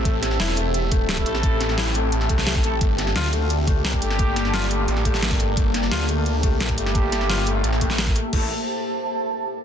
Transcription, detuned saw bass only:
0.05 0.38 A1 loud
0.40 1.25 E1 loud
1.26 1.59 A1 loud
1.60 2.11 A1 medium
2.12 2.28 A1 loud
2.29 2.63 C2 loud
2.64 2.80 A1 loud
2.81 3.14 G1 loud
3.16 3.76 D2 loud
3.76 4.01 C#2 loud
4.02 4.35 G1 loud
4.36 4.87 G1 medium
4.88 5.38 A1 loud
5.40 5.56 G1 loud
5.57 5.90 G1 loud
5.92 6.76 D2 loud
6.78 7.11 G1 loud
7.12 7.63 G1 loud
7.64 8.14 A1 loud
8.33 8.49 A1 loud

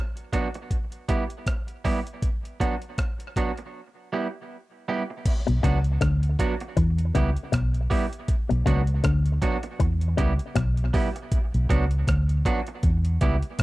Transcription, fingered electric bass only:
5.49 5.62 B1 medium
5.64 5.97 C#2 loud
6.02 6.35 D2 medium
6.77 7.10 E2 loud
7.16 7.34 C#2 loud
7.53 7.86 B1 medium
8.51 8.65 B1 loud
8.67 9.00 C#2 loud
9.05 9.37 D2 loud
9.81 10.13 E2 loud
10.19 10.37 C#2 loud
10.56 10.89 B1 loud
11.54 11.68 B1 medium
11.70 12.03 C#2 medium
12.08 12.41 D2 loud
12.84 13.17 E2 loud
13.22 13.40 C#2 medium
13.60 13.63 B1 medium

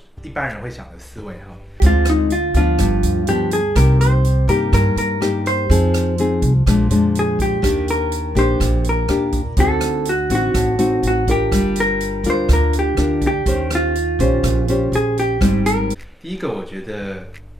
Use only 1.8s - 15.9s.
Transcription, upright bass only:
1.82 2.50 D2 medium
2.54 2.77 D2 medium
2.78 3.01 G1 medium
3.03 3.71 D2 medium
3.76 4.44 C2 medium
4.48 4.70 G2 medium
4.72 4.95 G2 medium
4.96 5.65 G2 medium
5.70 6.38 F2 medium
6.42 6.65 C2 medium
6.66 6.89 A#1 medium
6.90 7.59 F2 medium
7.63 8.32 D#2 medium
8.35 8.58 A#1 medium
8.60 9.06 A#1 medium
9.08 9.54 D#2 medium
9.57 10.26 D2 medium
10.30 10.53 A1 medium
10.54 11.00 A1 medium
11.03 11.48 A1 medium
11.51 12.21 G1 medium
12.24 12.47 D2 medium
12.48 12.94 D2 medium
12.97 13.43 D2 medium
13.46 14.15 D#2 medium
14.19 14.42 A#1 medium
14.44 14.89 A#1 medium
14.92 15.37 A#1 medium
15.41 15.95 G#1 medium

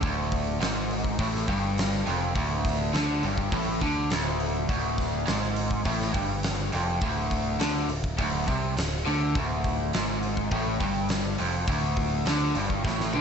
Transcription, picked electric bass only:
0.03 0.57 D1 loud
0.62 1.16 G#1 medium
1.19 1.46 A1 medium
1.48 2.03 G1 loud
2.07 2.34 F1 medium
2.36 2.90 D1 loud
2.94 3.21 D2 medium
3.23 3.50 G1 medium
3.52 3.80 A1 loud
3.82 4.09 D2 loud
4.11 4.65 D1 medium
4.69 5.23 D1 medium
5.28 5.82 G#1 medium
5.86 6.13 A1 loud
6.14 6.69 G1 loud
6.74 7.01 F1 loud
7.01 7.56 D1 medium
7.61 7.88 D2 medium
7.89 8.17 D1 medium
8.19 8.46 D1 loud
8.48 8.75 C2 medium
8.77 9.05 D1 medium
9.07 9.34 D2 loud
9.35 9.90 D1 loud
9.95 10.49 G#1 medium
10.52 10.79 A1 loud
10.81 11.35 G1 loud
11.40 11.67 F1 loud
11.68 12.22 D1 medium
12.26 12.53 D2 medium
12.55 12.83 G1 medium
12.85 13.12 A1 loud
13.15 13.21 D2 medium

